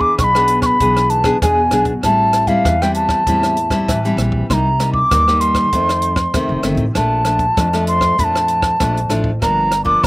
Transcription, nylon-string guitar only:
Already playing: E3 B3 D4 G#4
0.19 B2
0.35 B3 D4 G#4
0.81 E3 B3 D4 G#4
1.24 B3 D4 G#4
1.42 B2 B3 D4 G#4
1.72 B3 D4 G#4
2.04 A2 G3 C4 E4
2.48 G3 C4 E4
2.66 E3
2.82 G3 C4 E4
3.28 A2 G3 C4 E4
3.71 G3 C4 E4
3.89 E3
4.05 G3 C4 E4
4.50 C3 G3 A#3 D#4
4.80 G3 A#3 D#4
5.12 G2 G3 A#3 D#4
5.28 G3 A#3 D#4
5.73 F2 D#3 A3 C4
6.34 C3 D#3 A3 C4
6.63 D#3 A3 C4
6.96 A#2 F3 A3 D4
7.25 F3 A3 D4
7.57 F2 F3 A3 D4
7.73 F3 A3 D4
8.18 A#2 F3 A3 D4
8.80 F2 F3 A3 D4
9.10 F3 A3 D4
9.42 G2 F3 A#3 D4
9.85 F3 A#3 D4

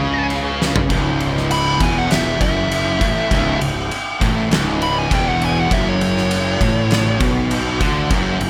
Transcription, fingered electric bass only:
Already playing: C#2
0.90 C#1
1.80 E1
2.41 F#1
3.01 A1
3.31 C#1
3.61 C#1
4.21 A1
4.50 C#1
5.11 E1
5.71 F#1
6.61 A1
7.20 B1
7.81 D2
8.11 F#1
8.41 F#1

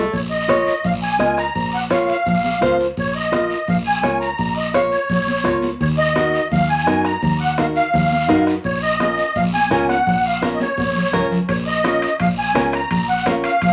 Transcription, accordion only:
0.13 C#5
0.30 D#5
0.85 F5
1.03 G#5
1.39 A#5
1.74 F#5
1.91 F5
2.10 F5
2.99 C#5
3.16 D#5
3.69 F5
3.86 G#5
4.20 A#5
4.56 D#5
4.74 F5
4.91 C#5
5.80 C#5
5.98 D#5
6.52 F5
6.69 G#5
7.04 A#5
7.40 F#5
7.59 F5
7.76 F5
8.65 C#5
8.83 D#5
9.36 F5
9.53 G#5
9.89 F#5
10.25 F5
10.43 F5
10.53 D#5
10.61 C#5
11.49 C#5
11.67 D#5
12.21 F5
12.39 G#5
12.74 A#5
13.09 F#5
13.26 F5
13.44 F5

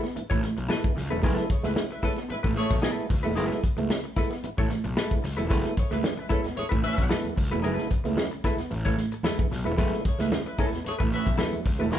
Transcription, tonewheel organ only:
0.16 B3 E4
0.69 G#3 A3 B3 E4
1.10 G#3 A3 B3 E4
1.22 G#3 A3 B3 E4
1.63 G#3 A3 B3 E4
2.03 G#3 A3 B3 E4
2.30 B3 E4
2.84 G#3 A3 B3 E4
3.25 G#3 A3 B3 E4
3.37 G#3 A3 B3 E4
3.78 G#3 A3 B3 E4
4.17 G#3 A3 B3 E4
4.44 B3 E4
4.97 G#3 A3 B3 E4
5.38 G#3 A3 B3 E4
5.50 G#3 A3 B3 E4
5.91 G#3 A3 B3 E4
6.30 G#3 A3 B3 E4
6.57 B3 E4
7.10 G#3 A3 B3 E4
7.52 G#3 A3 B3 E4
7.64 G#3 A3 B3 E4
8.04 G#3 A3 B3 E4
8.44 G#3 A3 B3 E4
8.71 B3 E4
9.24 G#3 A3 B3 E4
9.65 G#3 A3 B3 E4
9.78 G#3 A3 B3 E4
10.19 G#3 A3 B3 E4
10.58 G#3 A3 B3 E4
10.85 B3 E4
11.38 G#3 A3 B3 E4
11.79 G#3 A3 B3 E4
11.91 G#3 A3 B3 E4

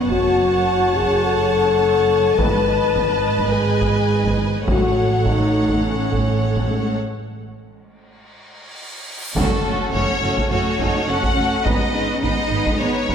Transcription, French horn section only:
0.10 F#4
0.97 G#4
1.25 A4
2.39 B4
3.53 G#4
4.69 F#4
5.25 D#4
5.83 C#4
6.68 G#3
9.34 A3 C#4
11.66 G#3
12.80 B3

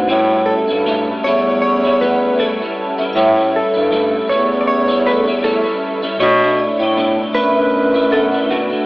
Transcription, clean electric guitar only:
0.08 A2 G3 C#4 E4
0.67 G3 C#4 E4
0.86 A2 G3 C#4 E4
1.25 A2 G3 C#4 E4
1.83 G3 C#4 E4
2.00 A2 G3 C#4 E4
2.38 A2 G3 C#4 E4
2.60 G3 C#4 E4
2.98 G3 C#4 E4
3.15 A2 G3 C#4 E4
3.35 G3 C#4 E4
3.74 G3 C#4 E4
3.91 A2 G3 C#4 E4
4.29 A2 G3 C#4 E4
4.88 G3 C#4 E4
5.06 A2 G3 C#4 E4
5.26 G3 C#4 E4
5.43 A2 G3 C#4 E4
5.63 G3 C#4 E4
6.02 G3 C#4 E4
6.19 B2 A3 D4 E4
6.42 A3 D4 E4
6.79 A3 D4 E4
6.97 B2 A3 D4 E4
7.33 B2 A3 D4 E4
7.94 A3 D4 E4
8.11 B2 A3 D4 E4
8.31 A3 D4 E4
8.50 B2 A3 D4 E4
8.70 A3 D4 E4

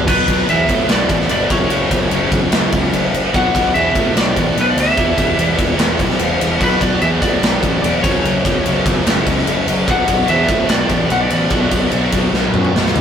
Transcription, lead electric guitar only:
0.09 B4
0.50 E5
0.92 D5
1.31 D5
1.51 C#5
3.36 F#5
3.74 E5
4.18 D5
4.28 D5
4.61 B4
4.70 D5
4.80 E5
6.64 B4
6.83 D5
6.95 D5
7.02 E5
7.22 D5
7.82 D5
8.03 C#5
9.91 F#5
10.29 E5
10.70 D5
10.81 D5
11.12 F#5
11.21 D5
11.32 D5

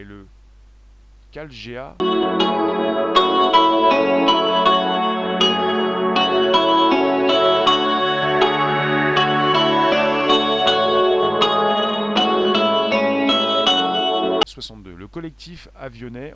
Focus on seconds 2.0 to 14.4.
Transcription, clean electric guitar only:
Already playing: F#4
2.40 G#4
3.16 F#4
3.54 E4
3.91 C#4
4.28 E4
4.66 F#4
5.41 G#4
6.16 F#4
6.54 E4
6.91 C#4
7.29 E4
7.67 F#4
8.42 G#4
9.17 F#4
9.55 E4
9.92 D4
10.30 F#4
10.67 F#4
11.42 G#4
12.17 F#4
12.55 E4
12.92 C#4
13.29 E4
13.67 F#4

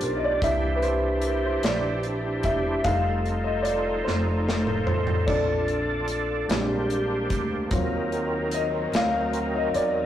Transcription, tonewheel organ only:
Already playing: D4 F4 G4 D5
0.41 E4 C5
2.87 D#4 F4 A4 C5
5.29 D4 D5
6.49 A#3 G4 C5
7.71 F#3 C4 D#4 A#4

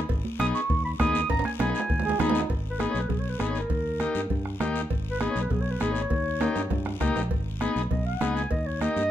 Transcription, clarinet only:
0.40 D#6
0.55 C#6
0.85 B5
1.00 D#6
1.30 A#5
1.45 G#5
1.60 G#5
1.76 G#5
2.70 B4
2.80 G#4
2.90 C#5
3.00 B4
3.09 G#4
3.20 C#5
3.29 B4
3.39 G#4
3.49 C#5
3.59 A#4
5.11 B4
5.20 G#4
5.30 C#5
5.41 B4
5.51 G#4
5.61 C#5
5.71 B4
5.81 G#4
5.92 C#5
6.01 C#5
7.91 D#5
8.06 F#5
8.36 G#5
8.51 D#5
8.66 C#5
8.81 D#5

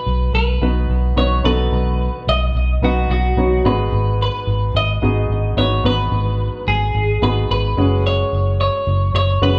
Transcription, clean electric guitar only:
Already playing: B4
0.35 B4
1.18 C#5
1.45 B4
2.29 D#5
2.84 F#4
3.11 F#4
3.66 B4
4.22 B4
4.77 D#5
5.58 C#5
5.86 B4
6.68 G#4
7.23 B4
7.51 B4
8.07 C#5
8.61 C#5
9.16 C#5
9.43 B4

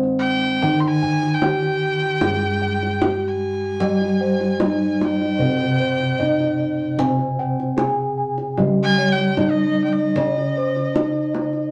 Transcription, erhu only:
0.19 G5
0.80 C6
0.88 G#5
1.34 G5
3.28 G#5
5.04 G5
8.83 G#5
9.12 G5
9.40 G5
9.51 D#5
9.84 G5
9.92 D#5

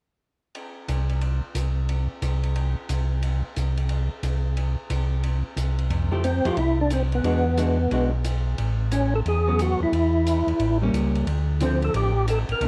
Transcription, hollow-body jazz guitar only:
6.12 F3 A3 E4 G4
6.45 F3 A3 E4 G4
7.24 E3 G#3 D4 F#4
7.57 E3 G#3 D4 F#4
7.91 E3 G#3 D4 F#4
9.47 F#3 B3 C#4
10.82 G3 A#3 C#4
11.61 D3 F3 C4 E4
12.62 E3 A#3 D4

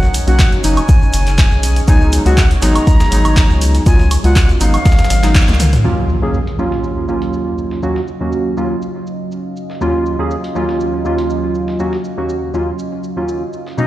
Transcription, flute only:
Already playing: F#5
0.28 F#5
0.64 G#5
1.88 G#5
2.26 F#5
2.62 A#5
3.86 G#5
4.24 F#5
4.61 F5
13.78 D#5

